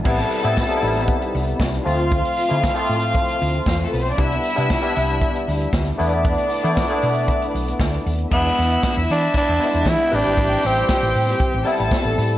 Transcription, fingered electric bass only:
X:1
M:4/4
L:1/16
Q:1/4=116
K:Am
V:1 name="Fingered electric bass" clef=bass
A,,,2 z A,,2 z A,,,3 z C,,2 C,,2 D,,2- | D,,2 z D,2 z A,,3 z D,,2 E,,2 B,,,2 | C,,2 z C,2 z C,,3 z D,,2 D,,2 E,,2- | E,,2 z E,2 z B,,3 z B,,,2 D,,2 ^D,,2 |
E,,2 E,,2 z E,, E,2 z E,, z E,, E, z A,,, ^G,,, | A,,,2 A,,,2 z A,,, A,,2 z A,,, z A,,, z A,,, A,,2 |]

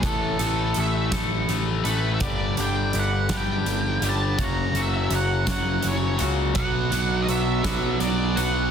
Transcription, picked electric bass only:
X:1
M:6/8
L:1/8
Q:3/8=55
K:Bm
V:1 name="Picked electric bass" clef=bass
A,,, A,,, A,,,2 A,,, A,,, | G,,, G,,, G,,, G,,, G,,, G,,, | F,,, F,,, F,,,2 F,,, C,, | B,,, B,,, B,,, B,,, B,,, B,,, |]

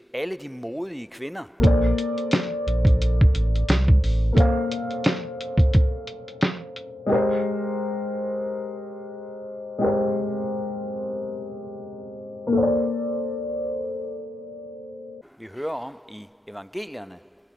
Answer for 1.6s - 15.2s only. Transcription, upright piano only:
X:1
M:4/4
L:1/8
Q:"Swing 16ths" 1/4=88
K:Bb
V:1 name="Upright piano"
[B,Acd]8 | [B,Acf]8 | [_A,GBc]8 | [_A,GBc]8 |
[B,Acd]8 |]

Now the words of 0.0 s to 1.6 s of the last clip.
alle de modige kvinder,